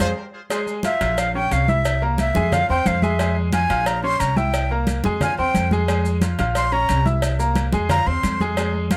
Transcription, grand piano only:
0.00 G#4 C5 F5
0.51 G#3 G#4 G#5
0.84 F4 F5 F6
1.01 F4 F5 F6
1.35 C#4 C#5 C#6
1.69 E4 E5 E6
2.02 A#3 A#4 A#5
2.35 G#3 G#4 G#5
2.53 F4 F5 F6
2.70 C4 C5 C6
3.03 G#3 G#4 G#5
3.20 G#3 G#4 G#5
3.53 F4 F5 F6
3.70 F4 F5 F6
4.04 C#4 C#5 C#6
4.37 E4 E5 E6
4.71 A#3 A#4 A#5
5.05 G#3 G#4 G#5
5.22 F4 F5 F6
5.38 C4 C5 C6
5.72 G#3 G#4 G#5
5.89 G#3 G#4 G#5
6.22 F4 F5 F6
6.39 F4 F5 F6
6.72 C#4 C#5 C#6
7.05 E4 E5 E6
7.39 A#3 A#4 A#5
7.73 G#3 G#4 G#5
7.90 F4 F5 F6
8.07 C4 C5 C6
8.41 G#3 G#4 G#5
8.58 G#3 G#4 G#5
8.92 F4 F5 F6

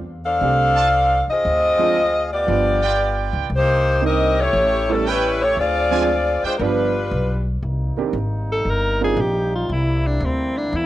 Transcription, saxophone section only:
0.25 D4 A4 C5 F5
1.30 C4 F4 G#4 D#5
2.32 B3 F4 G4 D5
3.56 A#3 D#4 G4 C5
4.06 C4 G4 A#4 D#5
4.40 A3 E4 G4 C#5
4.91 G3 C#4 E4 A4
5.08 G3 C#4 E4 B4
5.42 A3 E4 G4 C#5
5.59 C4 F4 G#4 D5
6.45 G#3 D4 F4 C5
6.58 G3 A#4
6.62 D4 F4 B4

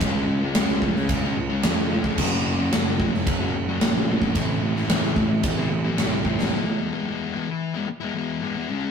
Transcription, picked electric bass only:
0.01 C#2
0.28 C#2
0.56 C#2
1.09 C#2
1.38 C#2
1.64 F2
2.18 F#1
2.45 F#1
2.72 F#1
3.27 F#1
3.54 F#1
3.81 A#1
4.35 A1
4.62 A1
4.89 A1
5.44 A1
5.71 A1
5.98 C2

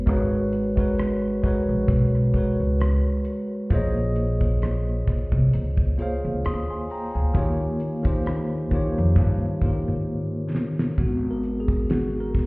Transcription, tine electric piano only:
Already playing: G#3 F#4 A#4 B4 C#5
0.06 G#3 F#4 A#4 B4 C#5
0.76 G#3 F#4 A#4 B4
0.80 C#5
1.43 G#3 F#4 A#4 B4
1.47 C#5
2.34 G#3 F#4 A#4 B4
2.38 C#5
3.70 A#3 F4 G#4 C5 C#5
3.75 D#5
5.98 A#3 F4 G#4 C5 C#5
6.02 F5
6.46 C6 D#6
6.70 G#5 C6
6.91 G5 A#5
7.15 F5 G#5
7.34 D#3 A#3 F4 G4 C#5
8.03 D#3 A#3 F4 G4
8.07 C5
8.71 D#3 A#3 F4 G4
8.75 C#5
9.61 D#3 A#3 F4 G4
9.66 A#4
10.98 G#3 B3 F#4
11.31 A#4
11.60 G#4
11.91 F#4
12.20 A#4

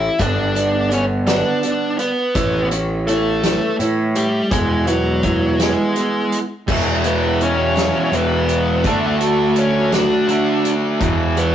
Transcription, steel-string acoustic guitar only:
0.18 D3 G3 B3 D4
0.55 D3 G3 B3 D4
0.91 D3 G3 B3
1.27 D3 G3 B3 D4
1.63 D3 G3 B3 D4
2.35 E3 A3 C#4 E4
2.71 E3 A3 C#4 E4
3.08 E3 A3 C#4 E4
3.43 E3 A3 C#4 E4
3.80 E3 A3 C#4 E4
4.52 E3 G#3 B3 E4
4.88 E3 G#3 B3 E4
5.23 E3 G#3 B3 E4
5.59 E3 G#3 B3 E4
5.96 E3 G#3 B3 E4
6.68 E3
7.05 G#3
7.41 B3
7.76 G#3
8.12 E3
8.48 B3
8.84 D3
9.21 F#3
9.57 A3
9.92 F#3
10.28 D3
10.65 A3
11.01 E3
11.37 G#3

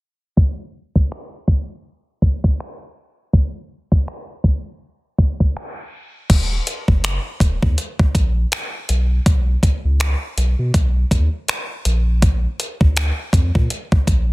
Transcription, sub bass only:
6.30 D#1
6.88 F#1
7.40 D#1
7.63 D#2
8.00 A#1
8.15 A#1
8.89 B1
9.26 B1
9.85 C#2
10.37 B1
10.59 B2
10.74 B1
11.11 D#2
11.85 A#1
12.81 D2
13.33 F2
13.55 A#2
13.92 A#1
14.07 A#1

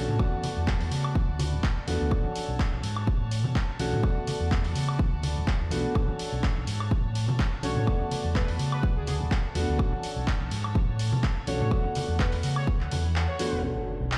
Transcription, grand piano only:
Already playing: A3 C#4 D4 F#4
0.19 A3 B3 F#4 D5
1.87 A3 B3 D4 F#4
2.11 C#4 D4 F#4 A4
3.79 A3 C#4 D4 F#4
4.03 A3 B3 F#4 D5
5.71 A3 B3 D4 F#4
5.95 C#4 D4 F#4 A4
7.63 A3 C#4 D4 F#4
7.87 A3 B3 F#4 D5
9.55 A3 B3 D4 F#4
9.78 C#4 D4 F#4 A4
11.47 A3 C#4 D4 F#4
11.71 A3 B3 F#4 D5
13.39 A3 B3 D4 F#4
13.62 C#4 D4 A4

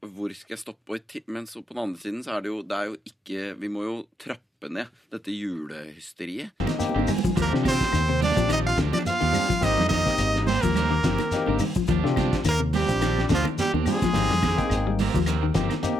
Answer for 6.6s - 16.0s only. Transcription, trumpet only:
7.42 A#4
7.68 C5
8.24 D5
8.53 D#5
8.67 F5
8.93 D5
9.08 F5
9.64 D#5
9.89 D#5
10.47 C5
10.62 A#4
12.49 A#4
12.76 G4
13.34 F4
13.60 G4
13.87 G#4

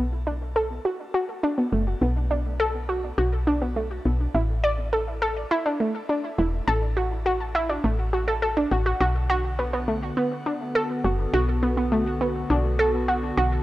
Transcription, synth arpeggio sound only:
Already playing: B3
0.27 D4
0.56 A4
0.85 F#4
1.14 F#4
1.43 D4
1.58 B3
1.72 A3
2.02 B3
2.31 D4
2.60 A4
2.89 F#4
3.18 F#4
3.47 D4
3.62 B3
3.76 A3
4.05 B3
4.34 E4
4.64 D5
4.93 A4
5.22 A4
5.51 E4
5.66 D4
5.80 A3
6.09 D4
6.38 E4
6.68 A4
6.97 F#4
7.26 F#4
7.55 E4
7.69 D4
7.84 A3
8.13 F#4
8.28 A4
8.42 A4
8.57 D4
8.71 F#4
8.86 F#4
9.01 F#4
9.30 F#4
9.59 B3
9.73 B3
9.88 A3
10.17 B3
10.46 D4
10.75 A4
11.04 F#4
11.34 F#4
11.63 B3
11.77 B3
11.92 A3
12.21 B3
12.50 D4
12.79 A4
13.08 F#4
13.37 F#4

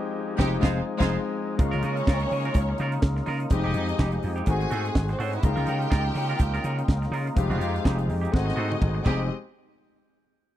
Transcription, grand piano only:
Already playing: G#3 C4 D#4 G4
0.37 G#3 C4 D#4 G4
0.60 G#3 C4 D#4
0.97 G#3 C4 D#4
1.57 G#3 A#3 D#4 F4
3.50 G#3 C4 D#4 G4
4.47 A3 C4 D#4 F#4
5.43 G#3 A#3 D#4 F4
7.35 G#3 C4 D#4 G4
8.32 A3 C4 D#4 F#4
9.07 G#3 C4 D#4 G4

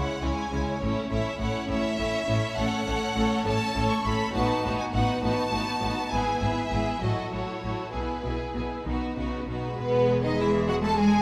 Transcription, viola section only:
Already playing: G#3 C#4
0.23 G#3 C#4
0.53 G#3 C#4
0.82 A3 C#4
1.10 A3 C#4
1.40 A3 C#4
1.69 A3 C#4
1.99 A3 C#4
2.29 A3 C#4
2.58 A3 C#4
2.87 A3 C#4
3.16 A3 C#4
3.46 A3 C#4
3.75 A3 C#4
4.04 A3 C#4
4.34 B3 D#4
4.64 B3 D#4
4.94 B3 D#4
5.23 B3 D#4
5.52 B3 D#4
5.81 B3 D#4
6.11 B3 E4
6.42 B3 E4
6.71 B3 E4
7.01 F#3 E4
7.32 F#3 E4
7.62 F#3 E4
7.93 B3 E4
8.24 B3 E4
8.54 B3 E4
8.85 B3 D#4
9.16 B3 D#4
9.47 B3 D#4
9.78 G#3 G#4

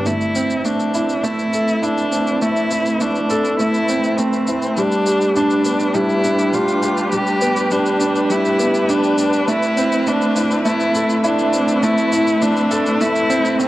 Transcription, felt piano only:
0.06 A3
0.36 C4
0.65 A3
0.95 E4
1.24 A3
1.53 A4
1.82 E4
2.12 C4
2.42 A3
2.71 E4
3.01 A3
3.30 A4
3.60 A3
3.89 C4
4.19 A3
4.48 E4
4.78 G3
5.06 G4
5.36 D4
5.66 B3
5.95 G3
6.24 D4
6.54 G3
6.83 G4
7.13 G3
7.42 B3
7.72 G3
8.01 D4
8.30 G3
8.59 B3
8.89 D4
9.18 D4
9.48 A3
9.77 C4
10.07 A3
10.36 E4
10.65 A3
10.95 A4
11.24 E4
11.53 C4
11.83 A3
12.12 E4
12.42 A3
12.71 A4
13.01 A3
13.30 C4
13.60 A3

